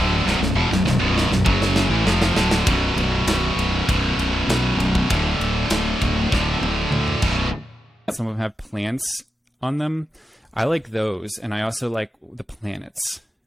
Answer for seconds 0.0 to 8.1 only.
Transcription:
0.00 0.24 D1 loud
0.00 0.25 D2 medium
0.00 0.25 A2 medium
0.00 0.25 D3 medium
0.25 0.39 B0 medium
0.25 0.39 B1 medium
0.25 0.40 F#2 loud
0.25 snare medium
0.40 0.54 B0 medium
0.40 0.55 B1 medium
0.40 0.55 F#2 medium
0.40 snare medium
0.55 0.70 E1 loud
0.55 0.70 E2 medium
0.55 0.70 B2 loud
0.71 0.85 B0 medium
0.71 0.84 B1 medium
0.71 0.85 F#2 medium
0.71 snare medium
0.85 1.00 B0 medium
0.85 0.98 B1 medium
0.85 0.99 F#2 medium
0.85 snare medium
1.00 1.29 B0 loud
1.00 1.29 B1 medium
1.00 1.30 F#2 medium
1.00 1.30 B2 loud
1.18 snare medium
1.30 1.44 B0 medium
1.30 1.44 B1 medium
1.30 1.43 F#2 medium
1.30 snare medium
1.45 1.88 F#1 loud
1.45 1.90 F#2 medium
1.45 1.90 C#3 medium
1.45 1.90 F#3 loud
1.45 kick loud
1.62 snare medium
1.76 snare loud
1.90 2.04 A1 loud
1.90 2.05 A2 loud
1.90 2.05 E3 loud
2.05 2.34 F1 medium
2.05 2.35 F2 loud
2.05 2.35 C3 loud
2.05 2.36 F3 loud
2.05 snare loud
2.22 snare loud
2.35 2.64 D1 medium
2.35 2.65 D2 medium
2.35 2.65 A2 medium
2.35 2.66 D3 medium
2.35 snare loud
2.51 snare loud
2.65 2.91 B0 loud
2.65 3.85 B1 medium
2.65 3.86 F#2 medium
2.65 3.86 B2 loud
2.65 kick loud
2.65 ride loud
2.96 3.21 B0 medium
2.96 ride medium
3.25 3.50 B0 medium
3.25 snare loud
3.25 ride medium
3.56 3.81 B0 medium
3.56 ride medium
3.87 4.13 B0 medium
3.87 5.07 B1 medium
3.87 5.07 F#2 medium
3.87 5.08 B2 medium
3.87 kick loud
3.87 ride medium
4.17 4.42 B0 medium
4.17 ride medium
4.48 4.72 B1 medium
4.48 snare loud
4.48 ride medium
4.77 5.02 B0 medium
4.77 ride medium
4.95 kick medium
5.09 5.34 D1 medium
5.09 6.29 D2 medium
5.09 6.29 A2 loud
5.09 6.29 D3 medium
5.09 kick loud
5.09 ride medium
5.39 5.64 D1 medium
5.39 ride medium
5.70 5.94 D1 medium
5.70 snare loud
5.70 ride medium
6.01 6.25 D1 medium
6.01 kick medium
6.01 ride medium
6.30 6.56 D1 medium
6.30 7.21 D2 medium
6.30 7.22 A2 medium
6.30 7.22 D3 medium
6.30 kick loud
6.30 snare medium
6.61 6.85 D1 medium
6.61 high tom medium
6.91 7.15 D2 medium
6.91 mid tom medium
7.08 mid tom medium
7.22 7.50 B0 medium
7.22 7.46 B1 medium
7.22 7.46 F#2 medium
7.22 7.46 B2 medium
7.22 kick loud
7.22 crash medium

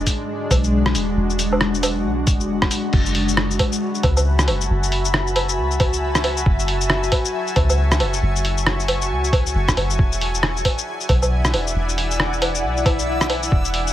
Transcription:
0.00 2.90 G#3 medium
0.00 2.90 D4 medium
0.00 2.90 F#4 medium
0.07 kick medium
0.07 open hi-hat medium
0.07 shaker medium
0.51 0.96 B1 medium
0.51 kick loud
0.51 open hi-hat medium
0.51 low woodblock medium
0.51 shaker medium
0.64 shaker soft
0.86 cross-stick loud
0.95 1.15 E1 loud
0.95 open hi-hat medium
0.95 shaker medium
1.17 2.06 E1 loud
1.30 shaker soft
1.39 open hi-hat medium
1.39 shaker medium
1.53 low woodblock medium
1.61 cross-stick loud
1.74 shaker soft
1.83 open hi-hat medium
1.83 low woodblock medium
1.83 shaker medium
2.05 2.29 B1 medium
2.27 2.42 F#1 medium
2.27 kick loud
2.27 open hi-hat medium
2.27 shaker medium
2.40 2.70 E1 loud
2.40 shaker soft
2.62 kick medium
2.62 cross-stick loud
2.71 open hi-hat medium
2.71 shaker medium
2.93 3.58 F#1 loud
2.93 9.95 F#4 medium
2.93 9.95 E5 medium
2.93 13.92 G#5 medium
2.93 9.95 A5 medium
2.93 6.43 B5 medium
2.93 kick loud
2.93 crash loud
3.06 shaker soft
3.15 open hi-hat medium
3.29 shaker medium
3.37 cross-stick loud
3.51 shaker soft
3.59 kick medium
3.59 open hi-hat medium
3.59 low woodblock medium
3.72 shaker medium
3.95 shaker soft
4.03 4.50 C#2 medium
4.03 kick loud
4.03 open hi-hat medium
4.03 low woodblock medium
4.17 low woodblock medium
4.17 shaker medium
4.39 cross-stick loud
4.39 shaker soft
4.48 4.69 F#1 loud
4.48 open hi-hat medium
4.48 low woodblock medium
4.61 shaker medium
4.70 5.60 F#1 loud
4.83 shaker soft
4.92 open hi-hat medium
5.05 shaker medium
5.14 cross-stick loud
5.27 shaker soft
5.36 open hi-hat medium
5.36 low woodblock medium
5.49 shaker medium
5.58 6.45 C#2 medium
5.71 shaker soft
5.80 kick loud
5.80 open hi-hat medium
5.80 low woodblock medium
5.93 shaker medium
6.15 cross-stick loud
6.15 shaker soft
6.24 open hi-hat medium
6.24 low woodblock medium
6.37 shaker medium
6.46 7.11 F#1 loud
6.46 9.96 C#6 medium
6.46 kick loud
6.59 shaker soft
6.68 open hi-hat medium
6.81 shaker medium
6.90 cross-stick loud
7.03 shaker soft
7.12 kick medium
7.12 open hi-hat medium
7.12 low woodblock medium
7.25 shaker medium
7.47 shaker soft
7.56 8.02 C#2 medium
7.56 kick loud
7.56 open hi-hat medium
7.56 low woodblock medium
7.70 low woodblock medium
7.70 shaker medium
7.92 cross-stick loud
7.92 shaker soft
8.00 8.21 F#1 medium
8.00 open hi-hat medium
8.00 low woodblock medium
8.13 shaker medium
8.22 9.12 F#1 loud
8.36 shaker soft
8.45 open hi-hat medium
8.58 shaker medium
8.67 cross-stick loud
8.80 shaker soft
8.88 open hi-hat medium
8.88 low woodblock medium
9.02 shaker medium
9.11 9.54 C#2 medium
9.24 shaker soft
9.33 kick loud
9.33 open hi-hat medium
9.33 low woodblock medium
9.46 shaker medium
9.55 9.76 F#1 medium
9.68 kick medium
9.68 cross-stick loud
9.68 shaker soft
9.77 9.98 F#1 medium
9.77 open hi-hat medium
9.77 low woodblock medium
9.90 shaker medium
9.99 10.64 E1 loud
9.99 13.92 E4 medium
9.99 13.92 D5 medium
9.99 13.92 E5 medium
9.99 13.92 F#5 medium
9.99 kick loud
10.12 shaker soft
10.21 open hi-hat medium
10.35 shaker medium
10.43 cross-stick loud
10.57 shaker soft
10.65 kick medium
10.65 open hi-hat medium
10.65 low woodblock medium
10.78 shaker medium
11.00 shaker soft
11.09 11.55 B1 medium
11.09 kick loud
11.09 open hi-hat medium
11.09 low woodblock medium
11.22 low woodblock soft
11.22 shaker medium
11.45 cross-stick loud
11.45 shaker soft
11.54 11.74 E1 loud
11.54 open hi-hat medium
11.54 low woodblock medium
11.67 shaker medium
11.75 12.65 E1 loud
11.89 shaker soft
11.98 open hi-hat medium
12.11 shaker medium
12.20 cross-stick loud
12.33 shaker soft
12.42 open hi-hat medium
12.42 low woodblock medium
12.55 shaker medium
12.63 13.51 B1 medium
12.77 shaker soft
12.86 kick loud
12.86 open hi-hat medium
12.86 low woodblock medium
12.99 shaker medium
13.21 cross-stick loud
13.21 shaker soft
13.30 open hi-hat medium
13.30 low woodblock medium
13.43 shaker medium
13.52 13.92 E1 loud
13.52 kick loud
13.65 shaker soft
13.74 open hi-hat medium
13.87 shaker medium

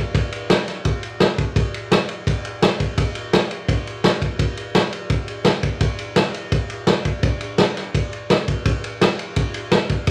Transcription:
0.15 kick loud
0.15 ride medium
0.32 ride medium
0.50 snare loud
0.50 ride loud
0.68 snare soft
0.68 ride medium
0.85 kick loud
0.85 ride medium
1.03 ride medium
1.20 snare loud
1.20 ride medium
1.38 kick medium
1.38 ride medium
1.56 kick loud
1.56 ride medium
1.74 ride medium
1.92 snare loud
1.92 ride medium
2.09 ride medium
2.27 kick loud
2.27 ride medium
2.45 ride medium
2.62 snare loud
2.62 ride medium
2.80 kick medium
2.80 ride medium
2.98 kick loud
2.98 ride loud
3.15 ride medium
3.33 snare loud
3.33 ride medium
3.51 ride medium
3.69 kick loud
3.69 ride medium
3.87 ride medium
4.04 snare loud
4.04 ride medium
4.22 kick medium
4.22 ride medium
4.39 kick loud
4.39 ride medium
4.57 ride medium
4.75 snare loud
4.75 ride medium
4.93 ride medium
5.10 kick loud
5.10 ride medium
5.28 ride medium
5.45 snare loud
5.45 ride medium
5.63 kick medium
5.63 ride medium
5.81 kick loud
5.81 ride medium
5.99 ride medium
6.16 snare loud
6.16 ride loud
6.34 ride medium
6.52 kick loud
6.52 ride medium
6.70 ride medium
6.87 snare loud
6.87 ride medium
7.05 kick medium
7.05 ride medium
7.23 kick loud
7.23 ride medium
7.41 ride medium
7.58 snare loud
7.58 ride loud
7.77 snare soft
7.77 ride medium
7.94 kick loud
7.94 ride medium
8.13 ride medium
8.30 snare loud
8.30 ride medium
8.48 kick medium
8.48 ride medium
8.65 kick loud
8.65 ride medium
8.84 ride medium
9.01 snare loud
9.01 ride loud
9.19 ride medium
9.36 kick loud
9.36 ride medium
9.54 ride medium
9.71 snare loud
9.71 ride medium
9.89 kick medium
9.89 ride medium
10.07 kick loud
10.07 ride medium

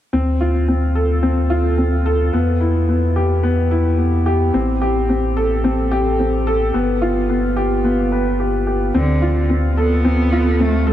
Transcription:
0.13 2.31 D2 medium
0.13 0.40 C4 medium
0.41 0.67 F4 medium
0.68 0.84 C4 medium
0.95 1.11 A4 medium
1.23 1.49 C4 medium
1.50 1.77 F4 medium
1.78 2.05 C4 medium
2.06 2.32 A4 medium
2.33 4.51 E2 medium
2.33 2.60 B3 medium
2.61 2.87 E4 medium
2.89 3.04 B3 medium
3.16 3.32 G4 medium
3.43 3.70 B3 medium
3.71 3.97 E4 medium
3.99 4.25 B3 medium
4.26 4.52 G4 medium
4.54 6.72 A1 medium
4.54 4.80 C4 medium
4.82 5.08 G4 medium
5.09 5.25 C4 medium
5.37 5.52 A4 medium
5.64 5.90 C4 medium
5.91 6.18 G4 medium
6.19 6.45 C4 medium
6.47 6.73 A4 medium
6.74 8.92 G1 medium
6.74 7.00 B3 medium
7.02 7.28 F4 medium
7.30 7.45 B3 medium
7.57 7.72 G4 medium
7.84 8.11 B3 medium
8.12 8.38 B4 medium
8.40 8.55 G4 medium
8.67 8.93 G4 medium
8.95 10.92 D2 medium
8.95 9.46 D3 medium
8.95 9.21 C4 medium
9.22 9.48 F4 medium
9.50 9.65 C4 medium
9.77 10.63 B3 medium
9.77 9.93 A4 medium
10.05 10.31 C4 medium
10.32 10.58 F4 medium
10.60 10.90 A3 medium
10.60 10.86 C4 medium
10.87 10.92 G3 medium
10.87 10.92 A4 medium

